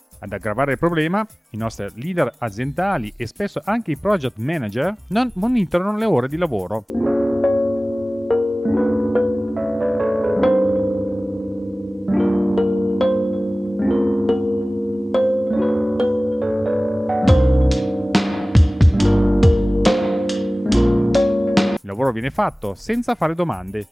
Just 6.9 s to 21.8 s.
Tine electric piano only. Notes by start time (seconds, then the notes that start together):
Already playing: A#3 D4 F4 G4 A#4
6.94 A#3 C4
7.01 C#4 F4 G#4
7.06 C#5
8.65 A3 C#4
8.71 D4 F#4
8.77 B4
9.57 C#5 E5
9.81 B4 D5
10.00 A4 C#5
10.24 G#4 B4
10.36 G3 C4
10.42 D4 D#4
10.48 A#4
12.08 G3 A#3
12.14 D4 F4
12.20 A#4
13.79 G#3 C4
13.85 C#4 F4
13.91 A#4
15.50 A3 C#5
15.56 D4 F#4
15.62 B4
16.42 A4 C#5
16.66 B4 D5
17.09 D5 F#5
17.23 G3 C4
17.28 D4 D#4
17.34 A#4
18.94 G3 A#3
19.00 D4 F4
19.05 A#4
20.66 G#3 A#3
20.71 C#4 F4
20.77 A#4